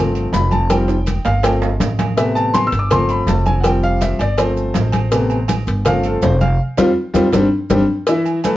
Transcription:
Already playing: G1 F3 A3 C4
0.15 high conga, low agogo, maracas
0.33 F1 B5, cowbell, high conga, low timbale, maracas
0.52 A5, high conga, low agogo, maracas
0.70 F3 G3 C4 G5, cowbell, high conga, high timbale, low agogo, maracas
0.88 high conga, high timbale, maracas
1.06 cowbell, high conga, low agogo, maracas
1.25 G1 F5, cowbell, high conga, low timbale, low agogo, maracas
1.43 F3 A3 C4 G5, cowbell, high conga, low timbale, low agogo, maracas
1.62 high conga, low timbale, maracas
1.80 A1, cowbell, high conga, low timbale, low agogo, maracas
1.99 cowbell, high conga, low timbale, low agogo, maracas
2.17 C3 A3 B3 E5, cowbell, high conga, low agogo, maracas
2.35 A5, high conga, low agogo, maracas
2.54 C6, cowbell, high conga, low timbale, low agogo, maracas
2.67 E6
2.72 G1, cowbell, high conga, maracas
2.79 D6
2.90 F3 A3 C4 C6, cowbell, high conga, low conga, low agogo, maracas
3.09 B5, high conga, low agogo, maracas
3.27 F1 A5, cowbell, high conga, low timbale, maracas
3.46 G#5, high conga, low agogo, maracas
3.61 F3 F#5, cowbell, low agogo
3.65 G3 C4 G5, maracas
3.83 F5, high conga, maracas
4.01 E5, cowbell, high conga, low timbale, low agogo, maracas
4.19 G1 D5, cowbell, high conga, low agogo, maracas
4.37 F3 A3 C4 C5, cowbell, high conga, low agogo, maracas
4.57 high conga, maracas
4.74 A1, cowbell, high conga, low timbale, low agogo, maracas
4.92 cowbell, high conga, low agogo, maracas
5.12 C3 A3 B3, cowbell, high conga, low agogo, maracas
5.30 high conga, low agogo, maracas
5.48 cowbell, high conga, low timbale, low agogo, maracas
5.67 G1, cowbell, high conga, maracas
5.85 F3 A3 C4 F5, cowbell, high conga, low conga, low agogo, maracas
6.04 A4, high conga, low agogo, maracas
6.22 F1 C5, cowbell, high conga, low timbale, maracas
6.41 F5, high conga, low agogo, maracas
6.77 F2 G3 C4 F4, cowbell, high conga, high timbale, maracas
7.14 F2 G3 C4 F4, cowbell, high conga, high timbale, maracas
7.32 G1 G3 C4 D4, cowbell, high conga, high timbale, maracas
7.70 G1 G3 C4 D4, cowbell, high conga, high timbale, maracas
8.07 E3 E4 E5, cowbell, high conga, low agogo, maracas
8.25 high conga, low agogo, maracas
8.44 A3 A4 B4, cowbell, high conga, low timbale, low agogo, maracas

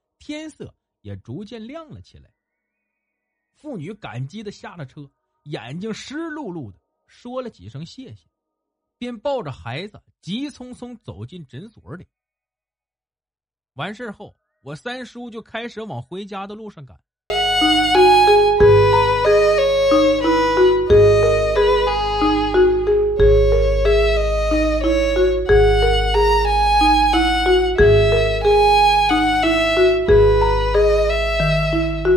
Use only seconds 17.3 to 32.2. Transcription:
Already playing: G#1 G#4
17.30 F#5
17.61 D#4
17.94 F#4 G#5
18.27 G#4
18.59 G#1 G#4 B4
18.93 A#5
19.25 G#4 D#5
19.58 C#5
19.91 D#4
20.23 E4 B4
20.57 F#4
20.90 G#1 G#4 D#5
21.23 A#4
21.56 G#4 B4
21.87 G#4
22.22 D#4
22.54 F#4
22.87 G#4
23.19 G#1 G#4 C#5
23.52 A#4
23.85 G#4 E5
24.17 D#5
24.51 D#4
24.83 E4 C#5
25.16 F#4
25.49 G#1 G#4 F#5
25.82 A#4
26.14 G#4 A#5
26.47 G#5
26.81 D#4
27.13 E4 F#5
27.46 F#4
27.78 G#1 G#4 E5
28.12 A#4
28.43 G#4 G#5
29.09 D#4 F#5
29.43 E4 E5
29.77 F#4
30.08 G#1 G#4 B4
30.42 A#5
30.74 G#4 D#5
31.09 E5
31.40 D#3
31.73 E4
32.05 F#4

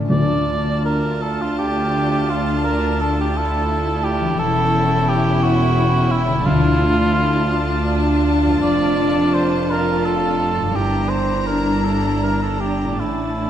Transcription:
Already playing: A2 D3 E3 A3 C#4 D4 E4 A4 C#5 E5
0.02 D4
0.06 D3 F4
0.10 D2 D4 F4 D5 A5
0.85 A#4
1.22 A4
1.41 F4
1.59 G4
2.29 D4 F4
2.64 A#4
3.01 A4
3.21 G4
3.36 E4 A4
4.04 G4
4.21 E3
4.25 G3
4.29 C#4
4.35 E4
4.39 E1 E2 C#4 E4 A4 G5
5.09 G4
5.43 F#4
6.11 E4
6.28 D3
6.32 A3
6.36 D4
6.41 A4
6.45 D2 D3 D4 F4 A5
7.49 D4
8.45 F2
8.49 A3
8.54 D4
8.58 A4
8.63 F1 F2 D4 D5
9.34 C5
9.71 F4 A#4
10.06 A4
10.56 G2
10.62 D4
10.66 E4
10.71 G2 E4 A#4 A#5
10.75 G1 D4 G4
11.10 C5
11.47 A#4
11.84 A4
12.23 A#4
12.43 A4
12.60 G4
12.84 A2
12.88 C#4
12.93 E4
12.97 A1 A2 E4 A4 A5
13.02 C#4 E4

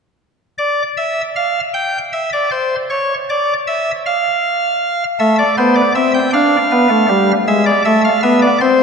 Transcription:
0.58 D5
0.97 E5
1.36 F5
1.74 G5
2.13 E5
2.33 D5
2.51 C5
2.90 C#5
3.30 D5
3.67 E5
4.06 F5
5.20 A3 E5
5.39 D5
5.58 B3 C5
5.75 D5
5.95 C4 E5
6.14 G5
6.33 D4 F5
6.72 B3
6.89 A3
7.09 G3
7.48 G#3 E5
7.66 D5
7.85 A3 E5
8.05 F5
8.23 B3 E5
8.42 D5
8.61 C4 C5

